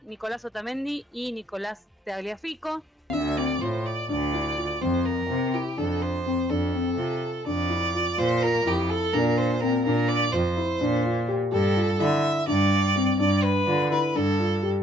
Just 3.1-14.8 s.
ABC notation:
X:1
M:7/8
L:1/8
Q:1/4=125
K:Bblyd
V:1 name="Violin"
e d c d d3 | c B2 G A c2 | A4 d3 | c B G A B c B |
B d c4 z | A2 e2 d3 | d =B2 B A2 z |]
V:2 name="Felt piano"
D C F2 D E F | C2 C E D2 C | D C F2 D E F | F F E2 D2 C |
D2 F E D F G | G F E2 D2 C | D2 F E D F G |]
V:3 name="Cello" clef=bass
D,,2 A,, z D,,3 | F,,2 C, z F,,3 | F,,2 C, z F,,3 | B,,2 F,, z B,,3 |
B,,2 F,, z B,,3 | G,,2 D, z G,,3 | G,,2 D, z G,,3 |]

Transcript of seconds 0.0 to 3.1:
Nicolás Otamendi y Nicolás Tagliafico